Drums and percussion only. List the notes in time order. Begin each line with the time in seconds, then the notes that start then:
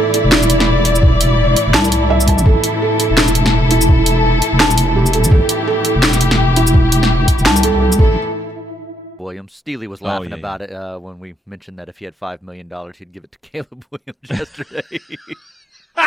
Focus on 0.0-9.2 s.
0.14 closed hi-hat
0.32 snare
0.43 snare, shaker
0.50 closed hi-hat
0.60 snare
0.85 closed hi-hat
0.95 shaker
1.03 kick
1.21 closed hi-hat
1.56 closed hi-hat
1.74 snare
1.85 shaker
1.92 closed hi-hat
2.20 shaker
2.28 kick, closed hi-hat
2.38 shaker
2.46 kick
2.64 closed hi-hat
3.00 closed hi-hat
3.17 snare
3.28 snare, shaker
3.35 closed hi-hat
3.46 snare
3.71 closed hi-hat
3.81 shaker
3.89 kick
4.06 closed hi-hat
4.42 closed hi-hat
4.60 snare
4.71 shaker
4.78 closed hi-hat
5.06 shaker
5.13 closed hi-hat
5.24 shaker
5.31 kick
5.49 closed hi-hat
5.85 closed hi-hat
6.03 snare
6.13 snare, shaker
6.21 closed hi-hat
6.31 snare
6.56 closed hi-hat
6.67 shaker
6.74 kick
6.92 closed hi-hat
7.03 snare
7.28 kick, closed hi-hat
7.39 shaker
7.46 snare
7.56 shaker
7.63 closed hi-hat
7.92 shaker
7.99 kick